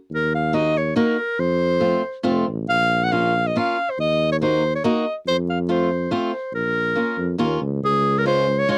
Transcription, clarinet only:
0.15 0.33 A#4 medium
0.35 0.56 F5 medium
0.54 0.79 D#5 medium
0.78 0.96 C#5 medium
0.96 1.41 A#4 medium
1.40 2.25 C5 medium
2.69 3.05 F5 loud
3.04 3.14 F#5 loud
3.12 3.49 F5 medium
3.47 3.59 D#5 medium
3.58 3.92 F5 medium
3.90 4.00 C5 medium
4.00 4.30 D#5 medium
4.32 4.37 C#5 medium
4.43 4.72 C5 medium
4.76 4.84 C#5 medium
4.85 5.15 D#5 medium
5.28 5.37 C5 loud
5.50 5.59 F5 medium
5.71 6.09 C5 medium
6.13 6.51 C5 medium
6.54 7.35 A#4 medium
7.85 8.20 G#4 loud
8.18 8.26 A#4 medium
8.27 8.60 C5 medium
8.59 8.69 C#5 medium
8.71 8.77 C#5 medium

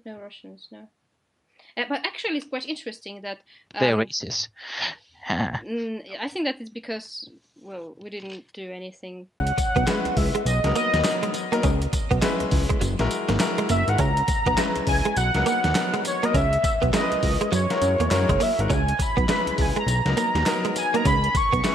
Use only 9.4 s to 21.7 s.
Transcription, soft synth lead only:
9.40 10.19 F#5 loud
10.17 10.46 E5 loud
10.47 10.74 D#5 loud
10.77 11.31 D#5 medium
13.71 13.90 E5 medium
13.89 14.02 F#5 medium
14.00 14.88 A#5 loud
14.88 15.15 G#5 medium
15.17 15.44 F#5 loud
15.47 16.02 F#5 medium
16.07 16.27 C#5 medium
16.25 16.35 D#5 medium
16.36 16.90 E5 loud
16.95 17.49 D#5 medium
17.55 18.44 C#5 loud
18.43 18.62 E5 loud
18.61 18.75 F#5 loud
18.73 19.03 G#5 loud
19.02 19.63 B5 loud
19.61 19.78 G#5 loud
19.79 20.73 A#5 loud
20.78 20.97 G#5 loud
20.96 21.06 A#5 loud
21.07 21.38 B5 loud
21.37 21.74 C#6 loud

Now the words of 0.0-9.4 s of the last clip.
no Russians, no. Uh, but actually, it's quite interesting that They're um, racist. Mm, I think that is because, well, we didn't do anything